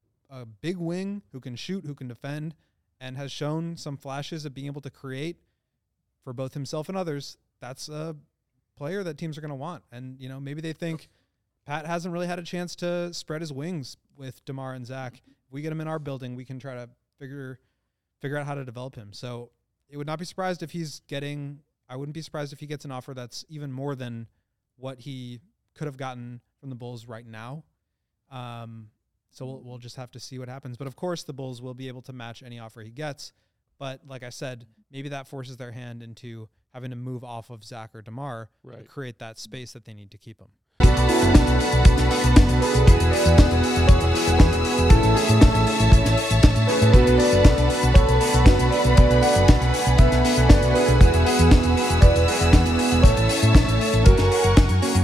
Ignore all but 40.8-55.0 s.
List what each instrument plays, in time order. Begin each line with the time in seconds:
Already playing: string section B4 F#5 A5 B5
40.82 fingered electric bass B1, analog polysynth B3 D4 F#4 A4, grand piano D4 F#4, kick, closed hi-hat
40.96 fingered electric bass B1, closed hi-hat
41.08 grand piano C#4 E4, open hi-hat
41.22 fingered electric bass F#1, closed hi-hat
41.33 fingered electric bass B1, grand piano D4 F#4, kick, snare, closed hi-hat
41.47 fingered electric bass B1, closed hi-hat
41.60 open hi-hat
41.72 fingered electric bass B1, closed hi-hat
41.85 fingered electric bass B1, kick, closed hi-hat
41.97 fingered electric bass B1, snare, closed hi-hat
42.11 analog polysynth B3 D4 F#4 A4, open hi-hat
42.24 fingered electric bass B1, closed hi-hat
42.36 kick, snare, closed hi-hat
42.49 fingered electric bass B1, closed hi-hat
42.60 grand piano G#4 B4, open hi-hat
42.74 fingered electric bass B1, closed hi-hat
42.86 fingered electric bass E1, analog polysynth B3 E4 F#4 G#4, grand piano G#4 B4, string section F#5 G#5 E6, kick, closed hi-hat
43.00 fingered electric bass E1, closed hi-hat
43.11 grand piano B4 D5, open hi-hat
43.25 fingered electric bass E2, closed hi-hat
43.38 fingered electric bass E1, kick, snare, closed hi-hat
43.51 fingered electric bass E1, closed hi-hat
43.63 open hi-hat
43.76 fingered electric bass E1, closed hi-hat
43.87 fingered electric bass E1, grand piano G#4 C#5, kick, closed hi-hat
44.00 fingered electric bass E1, closed hi-hat
44.14 analog polysynth B3 E4 F#4 G#4, open hi-hat
44.27 fingered electric bass E1, closed hi-hat
44.38 fingered electric bass E2, grand piano G#4 B4, kick, snare, closed hi-hat
44.52 fingered electric bass E1, closed hi-hat
44.65 open hi-hat
44.78 fingered electric bass E1, closed hi-hat
44.89 fingered electric bass A1, analog polysynth A3 C#4 E4 A4, grand piano E4 A4, string section C#5 E5 A5, kick, closed hi-hat
45.03 fingered electric bass A1, closed hi-hat
45.15 grand piano E4 G#4, open hi-hat
45.29 fingered electric bass A2, closed hi-hat
45.40 fingered electric bass A1, grand piano E4 A4, kick, snare, closed hi-hat
45.54 fingered electric bass A1, closed hi-hat
45.67 open hi-hat
45.80 fingered electric bass A1, closed hi-hat
45.92 fingered electric bass A1, kick, closed hi-hat
46.05 fingered electric bass A1, snare, closed hi-hat
46.17 open hi-hat
46.30 fingered electric bass A1, closed hi-hat
46.43 fingered electric bass A1, kick, snare, closed hi-hat
46.56 fingered electric bass A2, closed hi-hat
46.67 analog polysynth A3 C#4 E4 C#5, grand piano G#4 B4, open hi-hat
46.81 fingered electric bass A2, closed hi-hat
46.92 fingered electric bass B1, analog polysynth B3 D4 F#4 A4, grand piano F#4 B4, string section B4 F#5 B5, kick, closed hi-hat
47.07 fingered electric bass B1, closed hi-hat
47.18 grand piano B4 D5, open hi-hat
47.32 fingered electric bass F#1, closed hi-hat
47.45 fingered electric bass B1, kick, snare, closed hi-hat
47.58 fingered electric bass B1, closed hi-hat
47.70 open hi-hat
47.83 fingered electric bass B1, closed hi-hat
47.94 fingered electric bass B1, grand piano A4 C#5, kick, closed hi-hat
48.08 fingered electric bass B1, closed hi-hat
48.21 analog polysynth B3 D4 F#4 A4, open hi-hat
48.34 fingered electric bass B1, closed hi-hat
48.45 fingered electric bass F#1, grand piano F#4 B4, kick, snare, closed hi-hat
48.59 fingered electric bass B1, closed hi-hat
48.70 grand piano B4 D5, open hi-hat
48.84 fingered electric bass B1, closed hi-hat
48.96 fingered electric bass B1, analog polysynth B3 D4 F#4 A4, grand piano B4 D5, string section G#5, kick, closed hi-hat
49.10 fingered electric bass B1, closed hi-hat
49.21 grand piano D5 F#5, open hi-hat
49.35 fingered electric bass F#1, closed hi-hat
49.48 fingered electric bass B1, kick, snare, closed hi-hat
49.61 fingered electric bass B1, closed hi-hat
49.74 open hi-hat
49.86 fingered electric bass B1, closed hi-hat
49.97 fingered electric bass B1, grand piano B4 E5, kick, closed hi-hat
50.12 fingered electric bass B1, snare, closed hi-hat
50.24 analog polysynth B3 D4 F#4 A4, open hi-hat
50.37 fingered electric bass B1, closed hi-hat
50.48 fingered electric bass F#1, grand piano B4 D5, kick, snare, closed hi-hat
50.62 fingered electric bass B1, closed hi-hat
50.73 grand piano G#4 B4, open hi-hat
50.88 fingered electric bass B1, closed hi-hat
51.01 fingered electric bass E1, analog polysynth B3 E4 F#4 G#4, string section B4 E6, kick, closed hi-hat
51.13 fingered electric bass E1, closed hi-hat
51.25 grand piano G#4 B4, open hi-hat
51.39 fingered electric bass E2, closed hi-hat
51.51 fingered electric bass E1, kick, snare, closed hi-hat
51.63 fingered electric bass E1, closed hi-hat
51.77 open hi-hat
51.90 fingered electric bass E1, closed hi-hat
52.01 fingered electric bass E1, grand piano B4 D5, kick, closed hi-hat
52.15 fingered electric bass E1, closed hi-hat
52.28 analog polysynth B3 E4 F#4 G#4, open hi-hat
52.41 fingered electric bass E1, closed hi-hat
52.53 fingered electric bass E2, kick, snare, closed hi-hat
52.66 fingered electric bass E1, closed hi-hat
52.79 open hi-hat
52.92 fingered electric bass E1, closed hi-hat
53.03 fingered electric bass A1, analog polysynth A3 C#4 E4 A4, grand piano A4 C#5, string section C#5 E5 A5, kick, closed hi-hat
53.17 fingered electric bass A1, closed hi-hat
53.29 open hi-hat
53.42 fingered electric bass A2, closed hi-hat
53.55 fingered electric bass A1, kick, snare, closed hi-hat
53.68 fingered electric bass A1, closed hi-hat
53.81 open hi-hat
53.93 fingered electric bass A1, closed hi-hat
54.04 fingered electric bass F#1, grand piano F#4 A#4, string section A#4 F#5 G#5 C#6, kick, closed hi-hat
54.17 fingered electric bass F#1, snare, closed hi-hat
54.32 open hi-hat
54.44 fingered electric bass F#1, closed hi-hat
54.57 fingered electric bass F#1, kick, snare, closed hi-hat
54.69 fingered electric bass F#2, closed hi-hat
54.82 analog polysynth A#3 C#4 F#4 C#5, open hi-hat
54.95 fingered electric bass F#2, closed hi-hat